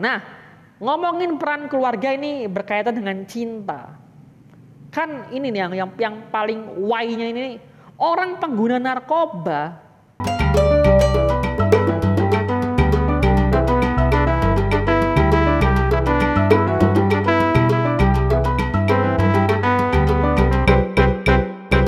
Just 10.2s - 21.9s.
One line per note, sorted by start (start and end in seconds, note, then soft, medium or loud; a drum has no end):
10.20 10.34 G2 medium
10.20 10.35 B3 medium
10.20 10.35 B4 medium
10.20 10.35 B5 medium
10.24 10.54 F5 medium
10.24 cowbell medium
10.24 high conga medium
10.39 10.81 D2 medium
10.39 10.65 G3 medium
10.39 10.65 G4 medium
10.39 10.65 G5 medium
10.39 cowbell medium
10.39 high conga soft
10.39 low conga medium
10.39 low agogo loud
10.39 claves medium
10.54 10.98 D5 medium
10.54 cowbell loud
10.54 high conga soft
10.54 low agogo medium
10.70 10.82 D4 medium
10.70 10.83 D5 medium
10.70 10.83 D6 medium
10.70 high conga soft
10.84 11.54 C2 medium
10.84 11.10 G3 medium
10.84 11.10 G4 medium
10.84 11.10 G5 medium
10.84 cowbell medium
10.84 high conga medium
10.84 low agogo loud
10.84 claves medium
10.99 11.28 D5 medium
10.99 cowbell medium
10.99 low agogo medium
11.14 11.27 E3 medium
11.14 11.27 E4 medium
11.14 11.27 E5 medium
11.14 cowbell loud
11.29 11.54 B3 medium
11.29 11.54 B4 medium
11.29 11.54 B5 medium
11.29 cowbell medium
11.29 high conga soft
11.29 low agogo medium
11.43 cowbell medium
11.43 high conga medium
11.43 low agogo loud
11.43 claves medium
11.58 12.01 G2 medium
11.58 11.71 E4 medium
11.58 11.72 E5 medium
11.58 11.72 E6 medium
11.58 high bongo medium
11.58 low agogo medium
11.72 11.86 B3 medium
11.72 11.86 B4 medium
11.72 11.86 B5 medium
11.72 cowbell loud
11.72 high bongo loud
11.72 high conga soft
11.72 low agogo loud
11.72 claves medium
11.87 12.13 E3 medium
11.87 12.13 E4 medium
11.87 12.14 E5 medium
11.87 low bongo medium
11.87 high conga soft
11.87 high timbale medium
12.02 12.72 G2 medium
12.02 cowbell medium
12.02 high conga medium
12.02 low agogo medium
12.17 12.31 G3 medium
12.17 12.32 G4 medium
12.17 12.32 G5 medium
12.17 cowbell medium
12.17 low bongo medium
12.17 low timbale medium
12.17 low agogo medium
12.32 12.41 A3 medium
12.32 cowbell loud
12.32 high conga soft
12.32 low agogo loud
12.32 claves medium
12.48 12.73 B3 medium
12.48 12.91 B3 medium
12.48 12.73 B4 medium
12.48 12.73 B5 medium
12.48 high conga soft
12.48 low agogo medium
12.62 cowbell medium
12.62 high conga medium
12.78 13.20 D2 loud
12.78 13.03 G3 medium
12.78 13.02 G4 medium
12.78 13.03 G5 medium
12.78 cowbell medium
12.78 high conga soft
12.78 low conga medium
12.78 low agogo loud
12.78 claves medium
12.92 13.24 B3 medium
12.92 cowbell loud
12.92 high conga soft
12.92 low agogo medium
13.08 13.20 D4 medium
13.08 13.21 D5 medium
13.08 13.20 D6 medium
13.08 high conga soft
13.22 13.91 C2 medium
13.22 13.47 G3 medium
13.22 13.52 D4 loud
13.22 13.48 G4 medium
13.22 13.48 G5 medium
13.22 cowbell medium
13.22 high conga medium
13.22 low timbale medium
13.22 low agogo loud
13.22 claves medium
13.37 cowbell medium
13.37 high conga medium
13.37 low agogo medium
13.52 13.64 E3 medium
13.52 13.60 C4 loud
13.52 13.65 E4 medium
13.52 13.65 E5 medium
13.52 cowbell loud
13.67 13.92 B3 medium
13.67 14.09 B3 loud
13.67 13.92 B4 medium
13.67 13.92 B5 medium
13.67 cowbell medium
13.67 high conga soft
13.67 low agogo medium
13.82 cowbell medium
13.82 high conga medium
13.82 low agogo loud
13.82 claves medium
13.97 14.39 C2 medium
13.97 14.10 E4 medium
13.97 14.10 E5 medium
13.97 14.10 E6 medium
13.97 low agogo medium
14.11 14.24 B3 medium
14.11 14.26 D4 loud
14.11 14.24 B4 medium
14.11 14.25 B5 medium
14.11 cowbell loud
14.11 high conga soft
14.11 low agogo loud
14.11 claves medium
14.26 14.51 E3 medium
14.26 14.52 E4 loud
14.26 14.55 E4 loud
14.26 14.52 E5 loud
14.26 high conga soft
14.42 15.11 G1 loud
14.42 cowbell medium
14.42 high conga medium
14.42 low timbale medium
14.42 low agogo medium
14.56 14.81 G3 medium
14.56 14.81 G4 medium
14.56 14.82 G5 medium
14.56 cowbell medium
14.56 low agogo medium
14.71 14.79 D4 medium
14.71 cowbell loud
14.71 high conga soft
14.71 low agogo loud
14.71 claves medium
14.87 15.11 B3 medium
14.87 15.29 E4 loud
14.87 15.11 B4 medium
14.87 15.12 B5 medium
14.87 high conga soft
14.87 low agogo medium
15.02 cowbell medium
15.02 high conga medium
15.16 15.58 D2 loud
15.16 15.41 G3 medium
15.16 15.41 G4 medium
15.16 15.41 G5 medium
15.16 cowbell medium
15.16 high conga soft
15.16 low conga medium
15.16 low agogo loud
15.16 claves medium
15.32 15.60 E4 loud
15.32 cowbell loud
15.32 high conga soft
15.32 low agogo medium
15.46 15.59 D4 medium
15.46 15.59 D5 medium
15.46 15.59 D6 medium
15.46 high conga soft
15.60 16.30 C2 medium
15.60 15.86 G3 medium
15.60 15.86 G4 medium
15.60 15.90 G4 loud
15.60 15.86 G5 medium
15.60 cowbell medium
15.60 high conga medium
15.60 low timbale medium
15.60 low agogo loud
15.60 claves medium
15.76 cowbell medium
15.76 low agogo medium
15.91 16.03 E3 medium
15.91 16.04 E4 medium
15.91 15.99 E4 loud
15.91 16.04 E5 medium
15.91 cowbell loud
15.91 high conga soft
16.06 16.31 B3 medium
16.06 16.54 D4 loud
16.06 16.31 B4 medium
16.06 16.31 B5 medium
16.06 cowbell medium
16.06 high conga soft
16.06 low agogo medium
16.20 cowbell medium
16.20 high conga loud
16.20 low agogo loud
16.20 claves medium
16.36 16.77 G2 loud
16.36 16.48 E4 medium
16.36 16.49 E5 medium
16.36 16.48 E6 medium
16.36 low agogo medium
16.50 16.63 B3 medium
16.50 16.69 E4 loud
16.50 16.64 B4 medium
16.50 16.64 B5 medium
16.50 cowbell loud
16.50 high bongo loud
16.50 high conga soft
16.50 low agogo loud
16.50 claves medium
16.67 16.91 E3 medium
16.67 16.91 E4 medium
16.67 16.97 F#4 loud
16.67 16.91 E5 loud
16.67 high conga soft
16.80 17.50 G2 medium
16.80 cowbell medium
16.80 low bongo loud
16.80 high conga medium
16.80 low timbale medium
16.80 low agogo medium
16.95 17.20 G3 medium
16.95 17.20 G4 medium
16.95 17.21 G5 medium
16.95 cowbell medium
16.95 low bongo loud
16.95 low agogo medium
17.10 17.19 D4 loud
17.10 cowbell loud
17.10 high conga soft
17.10 low agogo loud
17.10 claves medium
17.24 17.50 B3 medium
17.24 17.68 E4 loud
17.24 17.50 B4 medium
17.24 17.50 B5 medium
17.24 high conga soft
17.24 low agogo medium
17.40 cowbell medium
17.40 high conga medium
17.54 17.97 B2 loud
17.54 17.79 G3 medium
17.54 17.79 G4 medium
17.54 17.80 G5 medium
17.54 cowbell medium
17.54 high conga soft
17.54 low conga medium
17.54 low agogo loud
17.54 claves medium
17.69 18.03 E4 loud
17.69 cowbell loud
17.69 high conga soft
17.69 low agogo medium
17.85 17.97 D4 medium
17.85 17.97 D5 medium
17.85 17.98 D6 medium
17.85 high conga soft
17.99 18.69 C2 loud
17.99 18.24 G3 medium
17.99 18.24 G4 medium
17.99 18.31 G4 medium
17.99 18.24 G5 medium
17.99 cowbell medium
17.99 high conga loud
17.99 low agogo loud
17.99 claves medium
18.14 cowbell medium
18.14 low agogo medium
18.30 18.42 E3 medium
18.30 18.39 B3 medium
18.30 18.42 E4 medium
18.30 18.43 E5 medium
18.30 cowbell loud
18.44 18.69 B3 medium
18.44 18.69 B4 medium
18.44 18.69 B5 medium
18.44 cowbell medium
18.44 high conga soft
18.44 low agogo medium
18.59 cowbell medium
18.59 high conga loud
18.59 low agogo loud
18.59 claves medium
18.74 19.16 G2 medium
18.74 18.86 E4 medium
18.74 18.86 E5 medium
18.74 18.86 E6 medium
18.74 low agogo medium
18.88 19.01 B3 medium
18.88 19.17 C4 loud
18.88 19.01 B4 medium
18.88 19.01 B5 medium
18.88 cowbell loud
18.88 high conga soft
18.88 low agogo loud
18.88 claves medium
19.03 19.28 E3 medium
19.03 19.28 E4 medium
19.03 19.28 E5 medium
19.03 high conga soft
19.18 19.88 G2 medium
19.18 19.47 E4 loud
19.18 cowbell medium
19.18 high conga medium
19.18 low timbale medium
19.18 low agogo medium
19.34 19.58 G3 medium
19.34 19.58 G4 medium
19.34 19.59 G5 medium
19.34 cowbell medium
19.34 low agogo medium
19.49 19.55 A3 loud
19.49 cowbell loud
19.49 high conga soft
19.49 low agogo loud
19.49 claves medium
19.63 20.05 B3 loud
19.63 19.88 B3 medium
19.63 19.88 B4 medium
19.63 19.88 B5 medium
19.63 high conga soft
19.63 low agogo medium
19.79 cowbell medium
19.79 high conga medium
19.92 20.35 D2 medium
19.92 20.17 G3 medium
19.92 20.18 G4 medium
19.92 20.18 G5 medium
19.92 cowbell medium
19.92 high conga soft
19.92 low conga medium
19.92 low agogo loud
19.92 claves medium
20.07 20.49 B3 loud
20.07 cowbell loud
20.07 high conga soft
20.07 low agogo medium
20.23 20.35 D4 medium
20.23 20.36 D5 medium
20.23 20.36 D6 medium
20.23 high conga soft
20.37 20.66 C2 medium
20.37 20.63 G3 medium
20.37 20.63 G4 medium
20.37 20.63 G5 medium
20.37 cowbell medium
20.37 high conga medium
20.37 low timbale medium
20.37 low agogo loud
20.37 claves medium
20.51 20.66 C4 medium
20.51 cowbell medium
20.51 low agogo medium
20.67 20.79 C2 loud
20.67 20.75 C4 medium
20.67 20.77 G4 loud
20.67 20.77 B4 loud
20.67 20.77 C5 loud
20.67 cowbell loud
20.67 high conga loud
20.67 high timbale loud
20.67 claves loud
20.97 21.08 C2 loud
20.97 21.06 C4 loud
20.97 21.07 G4 loud
20.97 21.07 B4 loud
20.97 21.07 C5 loud
20.97 cowbell loud
20.97 high conga loud
20.97 high timbale loud
20.97 claves loud
21.26 21.38 C2 loud
21.26 21.35 C4 loud
21.26 21.38 G4 loud
21.26 21.37 B4 loud
21.26 21.37 C5 medium
21.26 cowbell loud
21.26 high conga medium
21.26 high timbale loud
21.26 claves loud
21.71 21.83 C2 loud
21.71 21.80 C4 medium
21.71 21.82 G4 loud
21.71 21.82 B4 medium
21.71 21.82 C5 loud
21.71 cowbell loud
21.71 high conga loud
21.71 high timbale loud
21.71 claves loud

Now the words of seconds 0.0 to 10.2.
Nah ngomongin peran keluarga ini berkaitan dengan cinta. Kan ini nih yang yang, yang paling why-nya ini orang pengguna narkoba